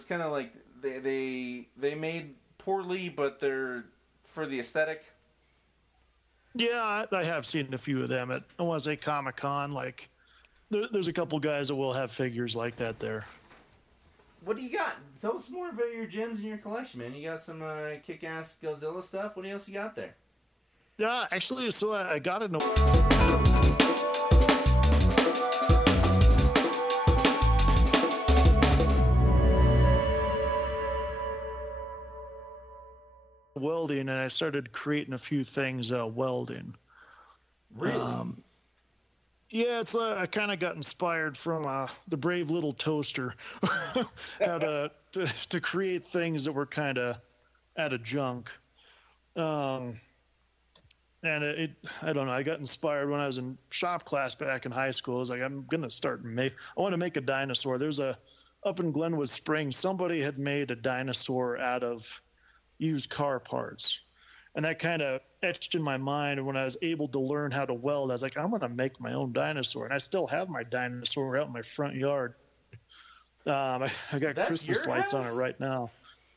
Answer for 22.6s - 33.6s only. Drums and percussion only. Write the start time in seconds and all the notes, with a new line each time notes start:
22.76 closed hi-hat
22.86 snare
22.94 kick, closed hi-hat, high bongo
23.10 snare, closed hi-hat
23.19 kick, snare
23.28 closed hi-hat, high bongo
23.45 kick, closed hi-hat
23.54 snare
23.62 kick, snare, closed hi-hat
23.80 snare, closed hi-hat
23.88 closed hi-hat, high bongo
23.97 closed hi-hat
24.14 closed hi-hat
24.31 kick, closed hi-hat, high bongo
24.40 snare
24.49 snare, closed hi-hat
24.58 snare
24.66 closed hi-hat
24.83 closed hi-hat
24.92 snare
25.00 kick, closed hi-hat
25.09 snare
25.17 snare, closed hi-hat
25.26 high bongo
25.35 snare, closed hi-hat
25.52 closed hi-hat
25.61 snare
25.69 kick, closed hi-hat, high bongo
25.86 snare, closed hi-hat
25.95 kick, snare
26.03 snare, closed hi-hat, high bongo
26.13 closed hi-hat
26.21 kick, closed hi-hat
26.30 snare
26.38 kick, snare, closed hi-hat
26.55 snare, closed hi-hat
26.64 closed hi-hat, high bongo
26.73 closed hi-hat
26.90 closed hi-hat
27.07 kick, closed hi-hat, high bongo
27.17 snare
27.25 snare, closed hi-hat
27.33 snare
27.41 closed hi-hat
27.59 closed hi-hat
27.68 snare
27.76 kick, closed hi-hat
27.85 snare
27.93 snare, closed hi-hat
28.03 high bongo
28.11 snare, closed hi-hat
28.28 snare, closed hi-hat
28.36 snare, closed hi-hat
28.45 kick, closed hi-hat, high bongo
28.62 snare, closed hi-hat
28.67 snare, closed hi-hat
28.70 kick, snare, closed hi-hat
28.80 closed hi-hat, high bongo
28.88 snare